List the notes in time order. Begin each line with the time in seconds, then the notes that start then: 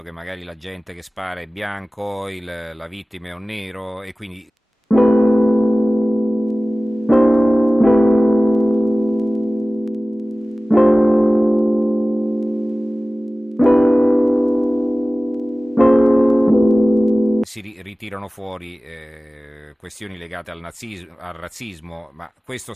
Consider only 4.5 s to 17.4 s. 4.91 A3 C4 E4
4.96 G4 B4
7.09 A#3 D4 E4 G4 C5
7.80 A3 C4 E4
7.85 G4 B4
10.71 A3 D4 F4
10.75 G4 C5
13.59 B3 D4 E4
13.64 G4 B4
15.77 A#3 C#4 F4 G#4 C5
16.47 A3 C4 E4
16.52 G4 B4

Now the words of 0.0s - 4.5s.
che magari la gente che spara è bianco, il, la vittima è un nero e quindi